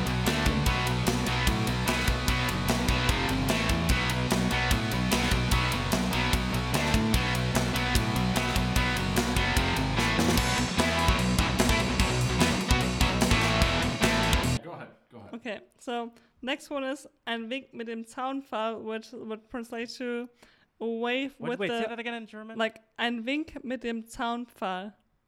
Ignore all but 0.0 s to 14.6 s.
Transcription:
Already playing: B2 F#3 B3
0.06 B1 B2 F#3, ride
0.26 D2 D3 A3 D4, snare, ride
0.46 C#2 D3 A3, kick, ride
0.66 B1 B2 F#3 B3, kick, ride
0.87 B2 F#3, ride
1.06 B1 B2 F#3, snare, ride
1.26 B1 B2 F#3 B3, ride
1.47 A2 B2 F#3, kick, ride
1.67 B1 B2 F#3, ride
1.88 B1 B2 F#3 B3, snare, ride
2.00 snare
2.07 B1 B2 F#3, kick, ride
2.28 B1 B2 F#3 B3, kick, ride
2.49 F#1 B2 F#3, ride
2.68 B1 B2 F#3, snare, ride
2.88 B1 B2 F#3 B3, kick, ride
3.09 F1 F2 C3 F3, kick, ride
3.29 G1 F2 C3, ride
3.49 A1 A2 E3 A3, snare, ride
3.69 E2 A2 E3, kick, ride
3.89 B1 B2 F#3 B3, kick, ride
4.10 B2 F#3, ride
4.31 B1 B2 F#3, snare, ride
4.51 B1 B2 F#3 B3, ride
4.71 A2 B2 F#3, kick, ride
4.91 B1 B2 F#3, ride
5.12 B1 B2 F#3 B3, snare, ride
5.23 snare
5.31 B1 B2 F#3, kick, ride
5.51 B1 B2 F#3 B3, kick, ride
5.72 F#1 B2 F#3, ride
5.92 B1 B2 F#3, snare, ride
6.13 B1 B2 F#3 B3, ride
6.33 B1 B2 F#3, kick, ride
6.53 B1 B2 F#3, ride
6.72 D2 D3 A3 D4, snare, ride
6.86 snare
6.93 A2 D3 A3, kick, ride
7.13 B1 B2 F#3 B3, kick, ride
7.34 B2 F#3, ride
7.54 B1 B2 F#3, snare, ride
7.73 B1 B2 F#3 B3, ride
7.94 A2 B2 F#3, kick, ride
8.15 B1 B2 F#3, ride
8.35 B1 B2 F#3 B3, snare, ride
8.48 snare
8.56 B1 B2 F#3, kick, ride
8.76 B1 B2 F#3 B3, kick, ride
8.96 F#1 B2 F#3, ride
9.16 B1 B2 F#3, snare, ride
9.36 F#1 B2 F#3 B3, kick, ride
9.56 F1 F2 C3 F3, kick, ride
9.76 G#1 F2 C3, ride
9.96 A1 A2 E3 A3, snare
10.17 E2 A2 E3, snare
10.28 snare
10.36 B1 B2 F#3 B3, kick, crash
10.57 B1 B2 F#3, crash
10.67 muted distorted electric guitar stroke, muted fingered electric bass stroke
10.78 E2 E3 B3 E4, snare, crash
10.99 crash
11.08 B1 B2 F#3, kick
11.18 B1 B2 F#3, crash
11.39 A1 A2 E3, kick, crash
11.48 B1 B2 F#3
11.58 B1 B2 F#3, snare, crash
11.69 A2 A3 E4, kick
11.79 B1 B2 F#3, crash
11.89 B1 B2 F#3
12.00 B1 B2 F#3, kick, crash
12.09 B1 B2 F#3
12.21 crash
12.29 B1 B2 F#3
12.39 E2 E3 B3, snare, crash
12.49 B1 B2 F#3
12.60 muted fingered electric bass stroke, muted distorted electric guitar stroke, crash
12.71 B2 B3 F#4, kick
12.80 B1 B2 F#3, crash
13.01 B1 B2 F#3, kick, crash
13.10 B1 B2 F#3
13.21 snare, crash
13.31 A1 A2 E3 A3, kick
13.41 snare, crash
13.61 E1 E2 B2 E3, kick, crash
13.81 E1 E2 B2, crash
13.92 muted fingered electric bass stroke, muted distorted electric guitar stroke
14.02 A1 A2 E3 A3, snare, crash
14.23 crash
14.33 E1 E2 B2, kick
14.43 E1 E2 B2, crash

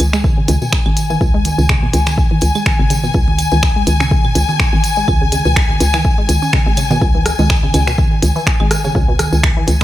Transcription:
Already playing: G#5
0.00 C#2, closed hi-hat, tambourine, claves
0.13 G#3, finger snap, tambourine
0.24 kick, tambourine, high conga
0.38 C#3
0.48 C#2 C#3, closed hi-hat, tambourine, high conga, low conga
0.62 B2, tambourine
0.73 finger snap, kick, tambourine
0.86 G#1, high conga, claves
0.97 closed hi-hat, tambourine
1.10 E3, tambourine, high conga
1.21 C#2, kick, tambourine
1.34 G#3
1.45 closed hi-hat, tambourine, high conga
1.58 C#2 C#3, tambourine
1.69 C#3, finger snap, kick, tambourine, high conga, claves
1.83 B2
1.93 C#2, closed hi-hat, tambourine, low conga
2.06 finger snap, tambourine, high conga
2.18 kick, tambourine
2.31 E3, high conga
2.41 C#2, closed hi-hat, tambourine
2.55 G#3, tambourine, claves
2.66 finger snap, kick, tambourine, high conga
2.79 G#1 C#3
2.90 C#3, closed hi-hat, tambourine, high conga
3.04 B2, tambourine
3.14 C#2, kick, tambourine
3.28 high conga
3.38 closed hi-hat, tambourine, claves
3.52 C#2 E3, tambourine, high conga
3.63 finger snap, kick, tambourine
3.76 G#3
3.87 C#2, closed hi-hat, tambourine, high conga
4.00 C#3, finger snap, tambourine
4.11 C#3, kick, tambourine, high conga
4.25 B2, claves
4.35 C#2, closed hi-hat, tambourine, low conga
4.49 tambourine, high conga
4.59 finger snap, kick, tambourine
4.73 G#1 E3, high conga
4.84 closed hi-hat, tambourine
4.96 G#3, tambourine
5.08 C#2, kick, tambourine, high conga, claves
5.21 C#3
5.32 C#3, closed hi-hat, tambourine, high conga
5.45 C#2 B2, tambourine
5.56 finger snap, kick, tambourine
5.70 high conga
5.80 C#2, closed hi-hat, tambourine, low conga
5.94 E3, finger snap, tambourine, high conga, claves
6.04 kick, tambourine
6.18 G#3
6.29 C#2, closed hi-hat, tambourine, high conga
6.42 C#4, tambourine
6.53 C#3, finger snap, kick, high conga
6.66 G#1 G#3
6.77 C#3, closed hi-hat, tambourine, claves
6.91 B2, tambourine, high conga, low conga
7.01 C#2, kick, tambourine, high conga
7.15 E3
7.26 cross-stick, closed hi-hat, tambourine
7.39 C#2 G#3, tambourine, high conga
7.50 finger snap, kick, tambourine
7.63 C#3, high conga
7.74 C#2 C#3, closed hi-hat, tambourine, claves
7.87 B2, finger snap, tambourine
7.98 kick, tambourine, high conga
8.22 C#2, closed hi-hat, tambourine, high conga, low conga
8.36 E3, tambourine
8.47 finger snap, kick, tambourine
8.60 G#1 G#3, high conga, claves
8.71 cross-stick, closed hi-hat, tambourine
8.84 C#3, tambourine, high conga
8.95 C#2 C#3, kick, tambourine
9.08 B2
9.19 cross-stick, closed hi-hat, tambourine, high conga
9.33 C#2, tambourine
9.43 finger snap, kick, high conga, claves
9.57 E3
9.67 C#2, closed hi-hat, tambourine, low conga
9.81 tambourine

